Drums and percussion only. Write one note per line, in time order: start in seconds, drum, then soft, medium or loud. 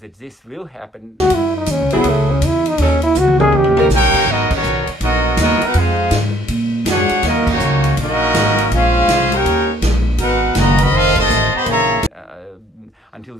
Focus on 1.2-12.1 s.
1.30 kick soft
1.30 ride medium
1.66 kick soft
1.66 hi-hat pedal medium
1.66 ride medium
1.90 ride medium
2.04 kick soft
2.04 ride medium
2.42 kick soft
2.42 hi-hat pedal medium
2.42 ride medium
2.66 ride medium
2.78 kick soft
2.78 ride medium
3.02 ride soft
3.15 hi-hat pedal medium
3.15 mid tom medium
3.28 high tom medium
3.40 high tom medium
3.52 mid tom medium
3.64 mid tom medium
3.77 mid tom loud
3.90 snare medium
3.90 hi-hat pedal medium
4.14 kick medium
4.14 crash medium
4.27 kick soft
4.51 kick loud
4.51 crash medium
4.63 hi-hat pedal medium
4.87 ride medium
5.01 kick soft
5.01 ride medium
5.37 kick soft
5.37 snare medium
5.37 hi-hat pedal medium
5.37 ride medium
5.62 ride medium
5.74 kick soft
5.74 ride medium
6.11 kick soft
6.11 snare medium
6.11 hi-hat pedal medium
6.11 ride medium
6.48 kick soft
6.48 ride medium
6.86 kick soft
6.86 snare medium
6.86 hi-hat pedal medium
6.86 ride medium
7.09 ride medium
7.23 kick soft
7.23 snare soft
7.23 ride medium
7.47 kick medium
7.47 crash medium
7.60 hi-hat pedal medium
7.84 ride medium
7.97 kick soft
7.97 ride medium
8.35 kick soft
8.35 snare medium
8.35 hi-hat pedal medium
8.35 ride medium
8.58 ride medium
8.72 kick soft
8.72 ride medium
9.08 kick soft
9.08 snare medium
9.08 hi-hat pedal medium
9.08 ride medium
9.32 ride medium
9.45 kick soft
9.45 ride medium
9.82 kick soft
9.82 snare medium
9.82 hi-hat pedal medium
9.82 ride medium
10.18 kick soft
10.18 ride medium
10.55 kick soft
10.55 snare medium
10.55 hi-hat pedal medium
10.55 ride medium
10.78 ride medium
10.92 kick soft
11.16 kick loud
11.16 crash medium
11.29 hi-hat pedal medium
11.66 kick soft
11.66 ride medium
12.03 kick soft
12.03 snare medium
12.03 hi-hat pedal medium
12.03 ride medium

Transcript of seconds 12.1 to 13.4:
uh, until